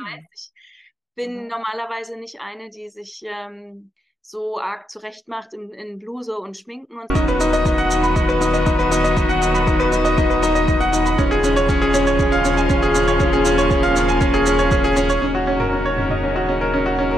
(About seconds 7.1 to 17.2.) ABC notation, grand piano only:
X:1
M:4/4
L:1/16
Q:1/4=119
K:Dbmix
V:1 name="Grand piano"
^D =B D ^d D ^f D =b D B D d D B D d | ^D ^f D =b D =B D ^d D B D d D f D b | D A D d D A D d D f D a D A D d | D A D d D f D a D A D d D A D d |
D G D B D d D e D G D B D G D B |]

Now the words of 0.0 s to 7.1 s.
weißt, ich bin Mhm. normalerweise nicht eine, die sich ähm, so arg zurechtmacht in, in Bluse und Schminken und